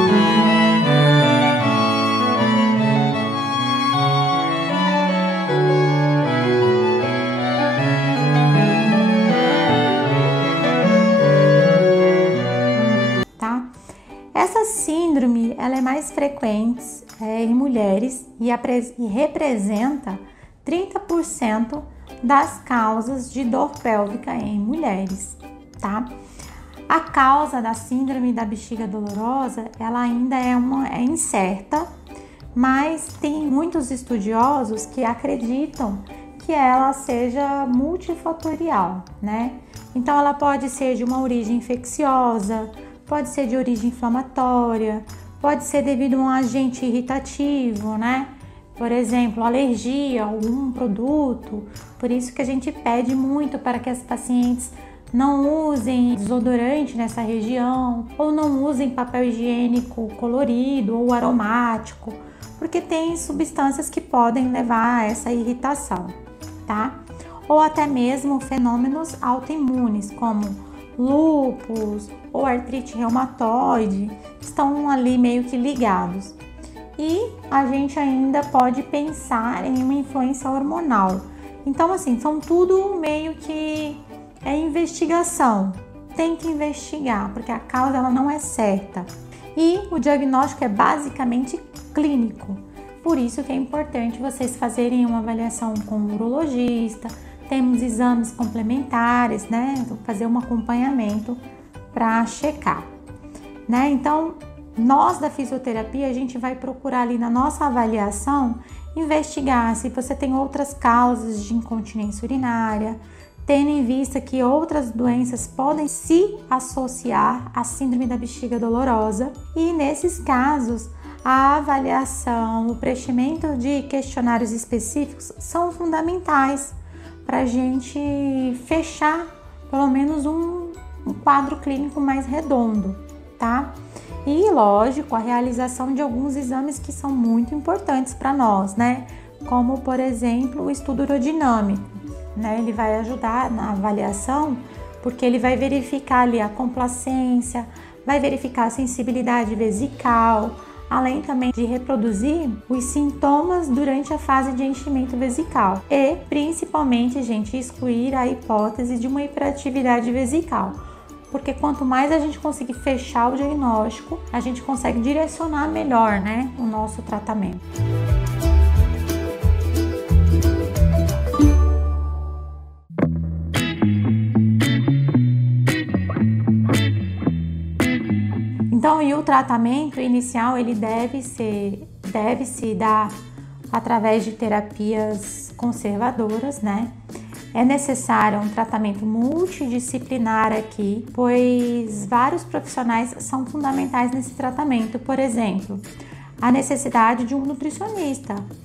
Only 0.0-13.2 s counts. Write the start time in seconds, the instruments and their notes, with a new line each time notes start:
0.07 cello E3, viola G#3, violin G#5 B5
0.28 viola A3
0.45 violin E5
0.84 cello D3, viola B3, violin D5 D6
1.05 viola D4
1.22 cello B2, violin E5
1.41 violin F#5
1.60 cello A2, viola C#4, violin E5 C#6
2.20 viola B3
2.37 cello B2, viola A3, violin D5 B5
2.55 violin C#5
2.76 cello C#3, violin E5 A5
2.96 violin F#5
3.14 cello A2, viola C#4, violin E5 C#6
3.34 violin G#5
3.55 cello B2
3.93 cello C#3, violin F#5
4.33 cello E3
4.51 violin E5
4.69 cello F#3, viola D4, violin D5 B5
4.89 violin A5
5.08 viola E4, violin C#5 A5
5.29 violin G#5
5.48 cello D3, viola F#4, violin B4
5.67 violin C#5
5.87 viola D4
6.24 cello B2, viola E4, violin B4 G#5
6.44 viola F#4
6.62 cello A2, violin B5
6.80 violin A5
7.01 cello B2, viola E4, violin C#5 G#5
7.39 violin D5 F#5
7.58 viola D4, violin G#5
7.76 cello C#3, viola C#4, violin E5 G#5
8.16 cello D3, viola B3, violin G#5
8.34 violin F#5
8.53 cello E3, viola G#3, violin E5
8.72 viola A3
8.92 cello F#3, violin D5
9.10 violin C#5
9.29 cello E3, viola B3, violin B4 G5
9.49 viola D4
9.66 cello B2, violin A4 F#5
9.87 violin G4
10.04 cello C#3, viola C#4, violin A4 E5
10.25 violin B4
10.44 cello E3, violin C#5
10.63 viola B3, violin D5
10.82 cello F#3, viola A3, violin C#5
11.20 cello D3, viola G3, violin B4
11.59 viola E3, cello F#3, violin C#5
11.78 viola F#3
11.98 cello E3
12.36 cello B2, viola B3, violin D5
12.76 viola A3
12.95 viola G3
13.14 viola F#3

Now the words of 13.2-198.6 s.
tá? Essa síndrome ela é mais frequente é, em mulheres e, e representa 30% das causas de dor pélvica em mulheres, tá? A causa da síndrome da bexiga dolorosa, ela ainda é, uma, é incerta, mas tem muitos estudiosos que acreditam que ela seja multifatorial, né? Então ela pode ser de uma origem infecciosa, pode ser de origem inflamatória, pode ser devido a um agente irritativo, né? Por exemplo, alergia a algum produto. Por isso que a gente pede muito para que as pacientes não usem desodorante nessa região, ou não usem papel higiênico colorido ou aromático, porque tem substâncias que podem levar a essa irritação, tá? Ou até mesmo fenômenos autoimunes, como lúpus ou artrite reumatoide, estão ali meio que ligados. E a gente ainda pode pensar em uma influência hormonal. Então, assim, são tudo meio que é investigação. Tem que investigar, porque a causa ela não é certa. E o diagnóstico é basicamente clínico. Por isso que é importante vocês fazerem uma avaliação com o urologista. Temos exames complementares, né? Fazer um acompanhamento para checar, né? Então, nós da fisioterapia, a gente vai procurar ali na nossa avaliação investigar se você tem outras causas de incontinência urinária, tendo em vista que outras doenças podem se associar à síndrome da bexiga dolorosa, e nesses casos, a avaliação, o preenchimento de questionários específicos são fundamentais para a gente fechar pelo menos um, um quadro clínico mais redondo, tá? E lógico, a realização de alguns exames que são muito importantes para nós, né? Como por exemplo o estudo urodinâmico né? Ele vai ajudar na avaliação, porque ele vai verificar ali a complacência, vai verificar a sensibilidade vesical, além também de reproduzir os sintomas durante a fase de enchimento vesical e, principalmente, gente, excluir a hipótese de uma hiperatividade vesical. Porque quanto mais a gente conseguir fechar o diagnóstico, a gente consegue direcionar melhor, né, o nosso tratamento. Então, e o tratamento inicial ele deve ser, deve se dar através de terapias conservadoras, né? É necessário um tratamento multidisciplinar aqui, pois vários profissionais são fundamentais nesse tratamento. Por exemplo, a necessidade de um nutricionista.